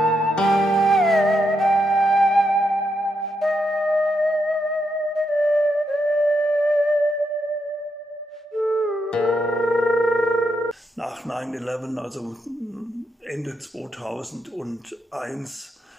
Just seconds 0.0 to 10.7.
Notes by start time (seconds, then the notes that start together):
Already playing: A2 D#3 A3 A#3 D#4 A5
0.38 G3 G5
1.16 D#5
1.59 G5
3.41 D#5
5.15 D#5
5.24 D#5
5.29 D5
5.87 D5
8.53 A4
8.91 G4
9.13 A#2
9.18 A#4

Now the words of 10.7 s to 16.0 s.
nach 9-11, also Ende 2001,